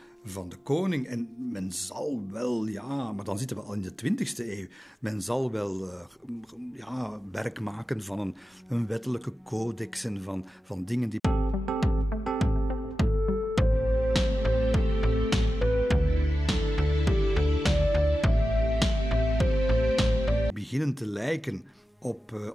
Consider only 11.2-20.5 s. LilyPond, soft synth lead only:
\new Staff \with { instrumentName = "Soft synth lead" } { \time 4/4 \key a \minor \tempo 4 = 103 r2. a'4 | c''4. c''8 a'4. b'8~ | b'8 r8 a'4 g'8 a'8 d''4 | e''4. e''8 c''4. d''8 | }